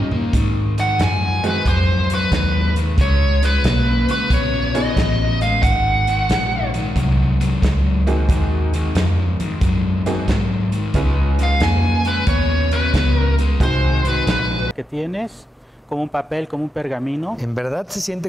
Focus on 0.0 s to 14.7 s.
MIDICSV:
0, 0, Header, 1, 7, 480
1, 0, Start_track
1, 0, Tempo, 662983
1, 245, Time_signature, 4, 2, 24, 8
1, 10649, End_track
2, 0, Start_track
2, 0, Title_t, "Lead electric guitar"
2, 0, Program_c, 0, 29
2, 580, Note_on_c, 0, 78, 86
2, 736, Note_off_c, 0, 78, 0
2, 746, Note_on_c, 0, 80, 94
2, 1033, Note_off_c, 0, 80, 0
2, 1060, Note_on_c, 0, 71, 81
2, 1215, Note_off_c, 0, 71, 0
2, 1218, Note_on_c, 0, 72, 93
2, 1509, Note_off_c, 0, 72, 0
2, 1552, Note_on_c, 0, 71, 67
2, 1988, Note_off_c, 0, 71, 0
2, 2180, Note_on_c, 0, 73, 84
2, 2494, Note_on_c, 0, 71, 82
2, 2500, Note_off_c, 0, 73, 0
2, 2972, Note_off_c, 0, 71, 0
2, 2980, Note_on_c, 0, 71, 78
2, 3134, Note_off_c, 0, 71, 0
2, 3136, Note_on_c, 0, 73, 85
2, 3427, Note_off_c, 0, 73, 0
2, 3451, Note_on_c, 0, 75, 84
2, 3897, Note_off_c, 0, 75, 0
2, 3924, Note_on_c, 0, 77, 90
2, 4072, Note_off_c, 0, 77, 0
2, 4075, Note_on_c, 0, 78, 96
2, 4849, Note_off_c, 0, 78, 0
2, 8276, Note_on_c, 0, 77, 97
2, 8419, Note_off_c, 0, 77, 0
2, 8421, Note_on_c, 0, 80, 94
2, 8740, Note_on_c, 0, 71, 85
2, 8744, Note_off_c, 0, 80, 0
2, 8882, Note_off_c, 0, 71, 0
2, 8892, Note_on_c, 0, 73, 93
2, 9212, Note_on_c, 0, 71, 68
2, 9220, Note_off_c, 0, 73, 0
2, 9531, Note_off_c, 0, 71, 0
2, 9531, Note_on_c, 0, 70, 68
2, 9662, Note_off_c, 0, 70, 0
2, 9869, Note_on_c, 0, 72, 81
2, 10189, Note_off_c, 0, 72, 0
2, 10195, Note_on_c, 0, 71, 77
2, 10346, Note_off_c, 0, 71, 0
2, 10356, Note_on_c, 0, 71, 79
2, 10649, Note_off_c, 0, 71, 0
2, 10649, End_track
3, 0, Start_track
3, 0, Title_t, "Honky-tonk piano"
3, 0, Program_c, 1, 3
3, 1039, Note_on_c, 1, 56, 73
3, 1040, Note_on_c, 1, 60, 62
3, 1040, Note_on_c, 1, 63, 61
3, 1041, Note_on_c, 1, 66, 63
3, 1044, Note_on_c, 1, 68, 75
3, 1184, Note_off_c, 1, 56, 0
3, 1185, Note_off_c, 1, 60, 0
3, 1185, Note_off_c, 1, 63, 0
3, 1186, Note_off_c, 1, 66, 0
3, 1187, Note_off_c, 1, 68, 0
3, 3432, Note_on_c, 1, 59, 68
3, 3435, Note_on_c, 1, 61, 62
3, 3436, Note_on_c, 1, 63, 68
3, 3438, Note_on_c, 1, 65, 67
3, 3440, Note_on_c, 1, 68, 73
3, 3579, Note_off_c, 1, 59, 0
3, 3581, Note_off_c, 1, 61, 0
3, 3581, Note_off_c, 1, 63, 0
3, 3583, Note_off_c, 1, 65, 0
3, 3584, Note_off_c, 1, 68, 0
3, 5840, Note_on_c, 1, 58, 69
3, 5840, Note_on_c, 1, 60, 66
3, 5844, Note_on_c, 1, 66, 60
3, 5845, Note_on_c, 1, 63, 65
3, 5847, Note_on_c, 1, 68, 73
3, 6449, Note_off_c, 1, 58, 0
3, 6449, Note_off_c, 1, 60, 0
3, 6450, Note_off_c, 1, 66, 0
3, 6451, Note_off_c, 1, 63, 0
3, 6452, Note_off_c, 1, 68, 0
3, 7283, Note_on_c, 1, 58, 77
3, 7283, Note_on_c, 1, 60, 69
3, 7286, Note_on_c, 1, 63, 63
3, 7288, Note_on_c, 1, 66, 65
3, 7288, Note_on_c, 1, 68, 77
3, 7426, Note_off_c, 1, 60, 0
3, 7427, Note_off_c, 1, 58, 0
3, 7428, Note_off_c, 1, 63, 0
3, 7429, Note_off_c, 1, 66, 0
3, 7429, Note_off_c, 1, 68, 0
3, 7928, Note_on_c, 1, 59, 71
3, 7929, Note_on_c, 1, 61, 62
3, 7929, Note_on_c, 1, 63, 61
3, 7932, Note_on_c, 1, 65, 61
3, 7932, Note_on_c, 1, 68, 71
3, 8664, Note_off_c, 1, 59, 0
3, 8664, Note_off_c, 1, 61, 0
3, 8664, Note_off_c, 1, 63, 0
3, 8666, Note_off_c, 1, 65, 0
3, 8666, Note_off_c, 1, 68, 0
3, 9850, Note_on_c, 1, 56, 64
3, 9851, Note_on_c, 1, 60, 61
3, 9852, Note_on_c, 1, 63, 61
3, 9853, Note_on_c, 1, 68, 72
3, 9854, Note_on_c, 1, 66, 60
3, 10587, Note_off_c, 1, 56, 0
3, 10588, Note_off_c, 1, 60, 0
3, 10588, Note_off_c, 1, 63, 0
3, 10589, Note_off_c, 1, 66, 0
3, 10589, Note_off_c, 1, 68, 0
3, 10649, End_track
4, 0, Start_track
4, 0, Title_t, "Overdriven electric guitar"
4, 0, Program_c, 2, 29
4, 86, Note_on_c, 2, 51, 63
4, 88, Note_on_c, 2, 58, 78
4, 229, Note_off_c, 2, 51, 0
4, 230, Note_off_c, 2, 58, 0
4, 244, Note_on_c, 2, 44, 79
4, 248, Note_on_c, 2, 51, 85
4, 532, Note_off_c, 2, 44, 0
4, 534, Note_off_c, 2, 51, 0
4, 563, Note_on_c, 2, 44, 72
4, 564, Note_on_c, 2, 51, 74
4, 707, Note_off_c, 2, 44, 0
4, 707, Note_off_c, 2, 51, 0
4, 727, Note_on_c, 2, 44, 74
4, 731, Note_on_c, 2, 53, 90
4, 1013, Note_off_c, 2, 44, 0
4, 1015, Note_off_c, 2, 53, 0
4, 1043, Note_on_c, 2, 44, 67
4, 1048, Note_on_c, 2, 51, 81
4, 1186, Note_off_c, 2, 44, 0
4, 1189, Note_off_c, 2, 51, 0
4, 1201, Note_on_c, 2, 44, 74
4, 1206, Note_on_c, 2, 54, 88
4, 1490, Note_off_c, 2, 44, 0
4, 1493, Note_off_c, 2, 54, 0
4, 1525, Note_on_c, 2, 44, 77
4, 1529, Note_on_c, 2, 54, 81
4, 1667, Note_off_c, 2, 44, 0
4, 1669, Note_off_c, 2, 54, 0
4, 1684, Note_on_c, 2, 44, 77
4, 1687, Note_on_c, 2, 54, 86
4, 1971, Note_off_c, 2, 44, 0
4, 1972, Note_off_c, 2, 54, 0
4, 2005, Note_on_c, 2, 44, 59
4, 2008, Note_on_c, 2, 51, 70
4, 2146, Note_off_c, 2, 44, 0
4, 2148, Note_off_c, 2, 51, 0
4, 2160, Note_on_c, 2, 49, 79
4, 2166, Note_on_c, 2, 56, 97
4, 2449, Note_off_c, 2, 49, 0
4, 2452, Note_off_c, 2, 56, 0
4, 2479, Note_on_c, 2, 49, 71
4, 2483, Note_on_c, 2, 56, 74
4, 2623, Note_off_c, 2, 49, 0
4, 2626, Note_off_c, 2, 56, 0
4, 2641, Note_on_c, 2, 49, 78
4, 2646, Note_on_c, 2, 58, 99
4, 2929, Note_off_c, 2, 49, 0
4, 2931, Note_off_c, 2, 58, 0
4, 2961, Note_on_c, 2, 49, 66
4, 2963, Note_on_c, 2, 56, 76
4, 3104, Note_off_c, 2, 49, 0
4, 3105, Note_off_c, 2, 56, 0
4, 3118, Note_on_c, 2, 49, 87
4, 3122, Note_on_c, 2, 59, 93
4, 3408, Note_off_c, 2, 49, 0
4, 3410, Note_off_c, 2, 59, 0
4, 3438, Note_on_c, 2, 49, 75
4, 3442, Note_on_c, 2, 59, 88
4, 3583, Note_off_c, 2, 49, 0
4, 3585, Note_off_c, 2, 59, 0
4, 3599, Note_on_c, 2, 49, 74
4, 3601, Note_on_c, 2, 59, 84
4, 3888, Note_off_c, 2, 49, 0
4, 3889, Note_off_c, 2, 59, 0
4, 3920, Note_on_c, 2, 49, 56
4, 3925, Note_on_c, 2, 56, 78
4, 4063, Note_off_c, 2, 49, 0
4, 4066, Note_off_c, 2, 56, 0
4, 4079, Note_on_c, 2, 44, 69
4, 4081, Note_on_c, 2, 51, 81
4, 4368, Note_off_c, 2, 44, 0
4, 4369, Note_off_c, 2, 51, 0
4, 4402, Note_on_c, 2, 44, 70
4, 4405, Note_on_c, 2, 51, 75
4, 4544, Note_off_c, 2, 44, 0
4, 4546, Note_off_c, 2, 51, 0
4, 4561, Note_on_c, 2, 44, 85
4, 4566, Note_on_c, 2, 53, 88
4, 4849, Note_off_c, 2, 44, 0
4, 4851, Note_off_c, 2, 53, 0
4, 4880, Note_on_c, 2, 44, 72
4, 4883, Note_on_c, 2, 51, 76
4, 5023, Note_off_c, 2, 44, 0
4, 5025, Note_off_c, 2, 51, 0
4, 5041, Note_on_c, 2, 44, 81
4, 5044, Note_on_c, 2, 54, 84
4, 5329, Note_off_c, 2, 44, 0
4, 5331, Note_off_c, 2, 54, 0
4, 5359, Note_on_c, 2, 44, 77
4, 5364, Note_on_c, 2, 54, 85
4, 5503, Note_off_c, 2, 44, 0
4, 5506, Note_off_c, 2, 54, 0
4, 5517, Note_on_c, 2, 44, 70
4, 5520, Note_on_c, 2, 54, 86
4, 5807, Note_off_c, 2, 44, 0
4, 5809, Note_off_c, 2, 54, 0
4, 5839, Note_on_c, 2, 44, 61
4, 5841, Note_on_c, 2, 51, 71
4, 5984, Note_off_c, 2, 44, 0
4, 5984, Note_off_c, 2, 51, 0
4, 6002, Note_on_c, 2, 44, 73
4, 6005, Note_on_c, 2, 51, 86
4, 6290, Note_off_c, 2, 44, 0
4, 6292, Note_off_c, 2, 51, 0
4, 6331, Note_on_c, 2, 44, 70
4, 6333, Note_on_c, 2, 51, 77
4, 6470, Note_off_c, 2, 44, 0
4, 6471, Note_off_c, 2, 51, 0
4, 6488, Note_on_c, 2, 44, 74
4, 6491, Note_on_c, 2, 53, 94
4, 6774, Note_off_c, 2, 44, 0
4, 6775, Note_off_c, 2, 53, 0
4, 6805, Note_on_c, 2, 44, 66
4, 6811, Note_on_c, 2, 51, 68
4, 6947, Note_off_c, 2, 44, 0
4, 6950, Note_off_c, 2, 51, 0
4, 6969, Note_on_c, 2, 44, 83
4, 6973, Note_on_c, 2, 54, 79
4, 7255, Note_off_c, 2, 44, 0
4, 7256, Note_off_c, 2, 54, 0
4, 7288, Note_on_c, 2, 44, 77
4, 7294, Note_on_c, 2, 54, 89
4, 7429, Note_off_c, 2, 44, 0
4, 7432, Note_off_c, 2, 54, 0
4, 7450, Note_on_c, 2, 44, 75
4, 7452, Note_on_c, 2, 54, 83
4, 7735, Note_off_c, 2, 44, 0
4, 7737, Note_off_c, 2, 54, 0
4, 7767, Note_on_c, 2, 44, 68
4, 7771, Note_on_c, 2, 51, 73
4, 7909, Note_off_c, 2, 44, 0
4, 7911, Note_off_c, 2, 51, 0
4, 7928, Note_on_c, 2, 49, 73
4, 7932, Note_on_c, 2, 56, 81
4, 8215, Note_off_c, 2, 49, 0
4, 8217, Note_off_c, 2, 56, 0
4, 8244, Note_on_c, 2, 49, 66
4, 8251, Note_on_c, 2, 56, 78
4, 8388, Note_off_c, 2, 49, 0
4, 8391, Note_off_c, 2, 56, 0
4, 8407, Note_on_c, 2, 49, 75
4, 8409, Note_on_c, 2, 58, 81
4, 8695, Note_off_c, 2, 49, 0
4, 8696, Note_off_c, 2, 58, 0
4, 8729, Note_on_c, 2, 49, 70
4, 8733, Note_on_c, 2, 56, 70
4, 8871, Note_off_c, 2, 49, 0
4, 8873, Note_off_c, 2, 56, 0
4, 8893, Note_on_c, 2, 49, 74
4, 8896, Note_on_c, 2, 59, 83
4, 9179, Note_off_c, 2, 49, 0
4, 9180, Note_off_c, 2, 59, 0
4, 9215, Note_on_c, 2, 49, 79
4, 9218, Note_on_c, 2, 59, 85
4, 9355, Note_off_c, 2, 49, 0
4, 9356, Note_off_c, 2, 59, 0
4, 9374, Note_on_c, 2, 49, 72
4, 9378, Note_on_c, 2, 59, 83
4, 9660, Note_off_c, 2, 49, 0
4, 9662, Note_off_c, 2, 59, 0
4, 9695, Note_on_c, 2, 49, 59
4, 9700, Note_on_c, 2, 56, 80
4, 9835, Note_off_c, 2, 49, 0
4, 9838, Note_off_c, 2, 56, 0
4, 9851, Note_on_c, 2, 44, 79
4, 9855, Note_on_c, 2, 51, 86
4, 10139, Note_off_c, 2, 44, 0
4, 10141, Note_off_c, 2, 51, 0
4, 10169, Note_on_c, 2, 44, 70
4, 10173, Note_on_c, 2, 51, 80
4, 10313, Note_off_c, 2, 44, 0
4, 10315, Note_off_c, 2, 51, 0
4, 10330, Note_on_c, 2, 44, 83
4, 10336, Note_on_c, 2, 53, 90
4, 10619, Note_off_c, 2, 44, 0
4, 10622, Note_off_c, 2, 53, 0
4, 10649, End_track
5, 0, Start_track
5, 0, Title_t, "Fingered electric bass"
5, 0, Program_c, 3, 33
5, 0, Note_on_c, 3, 43, 105
5, 230, Note_off_c, 3, 43, 0
5, 240, Note_on_c, 3, 44, 77
5, 707, Note_off_c, 3, 44, 0
5, 720, Note_on_c, 3, 42, 82
5, 1186, Note_off_c, 3, 42, 0
5, 1197, Note_on_c, 3, 41, 74
5, 1664, Note_off_c, 3, 41, 0
5, 1678, Note_on_c, 3, 39, 93
5, 2145, Note_off_c, 3, 39, 0
5, 2157, Note_on_c, 3, 37, 84
5, 2624, Note_off_c, 3, 37, 0
5, 2638, Note_on_c, 3, 35, 89
5, 2937, Note_off_c, 3, 35, 0
5, 3114, Note_on_c, 3, 34, 78
5, 3582, Note_off_c, 3, 34, 0
5, 3594, Note_on_c, 3, 33, 97
5, 4062, Note_off_c, 3, 33, 0
5, 4076, Note_on_c, 3, 32, 78
5, 4543, Note_off_c, 3, 32, 0
5, 4559, Note_on_c, 3, 34, 89
5, 5025, Note_off_c, 3, 34, 0
5, 5035, Note_on_c, 3, 36, 81
5, 5503, Note_off_c, 3, 36, 0
5, 5523, Note_on_c, 3, 37, 92
5, 5987, Note_off_c, 3, 37, 0
5, 6002, Note_on_c, 3, 39, 79
5, 6467, Note_off_c, 3, 39, 0
5, 6482, Note_on_c, 3, 41, 88
5, 6780, Note_off_c, 3, 41, 0
5, 6962, Note_on_c, 3, 42, 80
5, 7428, Note_off_c, 3, 42, 0
5, 7440, Note_on_c, 3, 44, 90
5, 7908, Note_off_c, 3, 44, 0
5, 7921, Note_on_c, 3, 37, 83
5, 8389, Note_off_c, 3, 37, 0
5, 8402, Note_on_c, 3, 41, 86
5, 8870, Note_off_c, 3, 41, 0
5, 8884, Note_on_c, 3, 39, 78
5, 9352, Note_off_c, 3, 39, 0
5, 9368, Note_on_c, 3, 37, 91
5, 9834, Note_off_c, 3, 37, 0
5, 9847, Note_on_c, 3, 36, 78
5, 10314, Note_off_c, 3, 36, 0
5, 10330, Note_on_c, 3, 34, 92
5, 10649, Note_off_c, 3, 34, 0
5, 10649, End_track
6, 0, Start_track
6, 0, Title_t, "Muted fingered electric bass strokes"
6, 6804, Note_on_c, 9, 29, 35
6, 6877, Note_off_c, 9, 29, 0
6, 10649, End_track
7, 0, Start_track
7, 0, Title_t, "Drums"
7, 83, Note_on_c, 9, 43, 85
7, 155, Note_off_c, 9, 43, 0
7, 241, Note_on_c, 9, 36, 106
7, 242, Note_on_c, 9, 42, 85
7, 314, Note_off_c, 9, 36, 0
7, 314, Note_off_c, 9, 42, 0
7, 564, Note_on_c, 9, 42, 61
7, 573, Note_on_c, 9, 38, 32
7, 636, Note_off_c, 9, 42, 0
7, 646, Note_off_c, 9, 38, 0
7, 720, Note_on_c, 9, 42, 84
7, 729, Note_on_c, 9, 38, 110
7, 792, Note_off_c, 9, 42, 0
7, 802, Note_off_c, 9, 38, 0
7, 1041, Note_on_c, 9, 42, 60
7, 1113, Note_off_c, 9, 42, 0
7, 1198, Note_on_c, 9, 36, 100
7, 1200, Note_on_c, 9, 42, 75
7, 1270, Note_off_c, 9, 36, 0
7, 1272, Note_off_c, 9, 42, 0
7, 1520, Note_on_c, 9, 42, 62
7, 1592, Note_off_c, 9, 42, 0
7, 1677, Note_on_c, 9, 36, 68
7, 1678, Note_on_c, 9, 42, 82
7, 1687, Note_on_c, 9, 38, 102
7, 1750, Note_off_c, 9, 36, 0
7, 1750, Note_off_c, 9, 42, 0
7, 1760, Note_off_c, 9, 38, 0
7, 1999, Note_on_c, 9, 42, 62
7, 2071, Note_off_c, 9, 42, 0
7, 2156, Note_on_c, 9, 36, 108
7, 2157, Note_on_c, 9, 42, 79
7, 2228, Note_off_c, 9, 36, 0
7, 2230, Note_off_c, 9, 42, 0
7, 2480, Note_on_c, 9, 42, 58
7, 2489, Note_on_c, 9, 38, 31
7, 2552, Note_off_c, 9, 42, 0
7, 2562, Note_off_c, 9, 38, 0
7, 2636, Note_on_c, 9, 42, 78
7, 2646, Note_on_c, 9, 38, 103
7, 2709, Note_off_c, 9, 42, 0
7, 2718, Note_off_c, 9, 38, 0
7, 2958, Note_on_c, 9, 42, 56
7, 3030, Note_off_c, 9, 42, 0
7, 3115, Note_on_c, 9, 36, 102
7, 3117, Note_on_c, 9, 42, 75
7, 3188, Note_off_c, 9, 36, 0
7, 3190, Note_off_c, 9, 42, 0
7, 3438, Note_on_c, 9, 42, 58
7, 3511, Note_off_c, 9, 42, 0
7, 3595, Note_on_c, 9, 36, 75
7, 3597, Note_on_c, 9, 42, 79
7, 3607, Note_on_c, 9, 38, 96
7, 3667, Note_off_c, 9, 36, 0
7, 3670, Note_off_c, 9, 42, 0
7, 3679, Note_off_c, 9, 38, 0
7, 3917, Note_on_c, 9, 42, 56
7, 3989, Note_off_c, 9, 42, 0
7, 4075, Note_on_c, 9, 36, 111
7, 4075, Note_on_c, 9, 42, 80
7, 4147, Note_off_c, 9, 36, 0
7, 4147, Note_off_c, 9, 42, 0
7, 4397, Note_on_c, 9, 42, 59
7, 4469, Note_off_c, 9, 42, 0
7, 4557, Note_on_c, 9, 42, 81
7, 4566, Note_on_c, 9, 38, 105
7, 4629, Note_off_c, 9, 42, 0
7, 4639, Note_off_c, 9, 38, 0
7, 4880, Note_on_c, 9, 42, 59
7, 4952, Note_off_c, 9, 42, 0
7, 5038, Note_on_c, 9, 36, 100
7, 5042, Note_on_c, 9, 42, 81
7, 5110, Note_off_c, 9, 36, 0
7, 5114, Note_off_c, 9, 42, 0
7, 5364, Note_on_c, 9, 42, 63
7, 5437, Note_off_c, 9, 42, 0
7, 5520, Note_on_c, 9, 36, 68
7, 5525, Note_on_c, 9, 42, 79
7, 5535, Note_on_c, 9, 38, 100
7, 5592, Note_off_c, 9, 36, 0
7, 5598, Note_off_c, 9, 42, 0
7, 5607, Note_off_c, 9, 38, 0
7, 5845, Note_on_c, 9, 42, 59
7, 5917, Note_off_c, 9, 42, 0
7, 6001, Note_on_c, 9, 36, 103
7, 6005, Note_on_c, 9, 42, 83
7, 6073, Note_off_c, 9, 36, 0
7, 6077, Note_off_c, 9, 42, 0
7, 6324, Note_on_c, 9, 42, 64
7, 6397, Note_off_c, 9, 42, 0
7, 6482, Note_on_c, 9, 42, 82
7, 6491, Note_on_c, 9, 38, 111
7, 6554, Note_off_c, 9, 42, 0
7, 6563, Note_off_c, 9, 38, 0
7, 6804, Note_on_c, 9, 42, 57
7, 6877, Note_off_c, 9, 42, 0
7, 6960, Note_on_c, 9, 42, 78
7, 6961, Note_on_c, 9, 36, 101
7, 7032, Note_off_c, 9, 42, 0
7, 7033, Note_off_c, 9, 36, 0
7, 7284, Note_on_c, 9, 42, 57
7, 7356, Note_off_c, 9, 42, 0
7, 7442, Note_on_c, 9, 36, 76
7, 7443, Note_on_c, 9, 42, 70
7, 7452, Note_on_c, 9, 38, 101
7, 7515, Note_off_c, 9, 36, 0
7, 7515, Note_off_c, 9, 42, 0
7, 7525, Note_off_c, 9, 38, 0
7, 7762, Note_on_c, 9, 42, 53
7, 7835, Note_off_c, 9, 42, 0
7, 7920, Note_on_c, 9, 42, 81
7, 7923, Note_on_c, 9, 36, 104
7, 7992, Note_off_c, 9, 42, 0
7, 7995, Note_off_c, 9, 36, 0
7, 8245, Note_on_c, 9, 42, 57
7, 8254, Note_on_c, 9, 38, 32
7, 8317, Note_off_c, 9, 42, 0
7, 8327, Note_off_c, 9, 38, 0
7, 8401, Note_on_c, 9, 42, 79
7, 8410, Note_on_c, 9, 38, 95
7, 8473, Note_off_c, 9, 42, 0
7, 8482, Note_off_c, 9, 38, 0
7, 8722, Note_on_c, 9, 42, 54
7, 8795, Note_off_c, 9, 42, 0
7, 8881, Note_on_c, 9, 42, 82
7, 8884, Note_on_c, 9, 36, 102
7, 8954, Note_off_c, 9, 42, 0
7, 8957, Note_off_c, 9, 36, 0
7, 9205, Note_on_c, 9, 42, 59
7, 9278, Note_off_c, 9, 42, 0
7, 9367, Note_on_c, 9, 36, 78
7, 9368, Note_on_c, 9, 42, 81
7, 9377, Note_on_c, 9, 38, 101
7, 9439, Note_off_c, 9, 36, 0
7, 9440, Note_off_c, 9, 42, 0
7, 9450, Note_off_c, 9, 38, 0
7, 9691, Note_on_c, 9, 42, 59
7, 9763, Note_off_c, 9, 42, 0
7, 9848, Note_on_c, 9, 36, 111
7, 9848, Note_on_c, 9, 42, 88
7, 9921, Note_off_c, 9, 36, 0
7, 9921, Note_off_c, 9, 42, 0
7, 10172, Note_on_c, 9, 42, 61
7, 10244, Note_off_c, 9, 42, 0
7, 10333, Note_on_c, 9, 42, 88
7, 10343, Note_on_c, 9, 38, 102
7, 10406, Note_off_c, 9, 42, 0
7, 10415, Note_off_c, 9, 38, 0
7, 10649, End_track
0, 0, End_of_file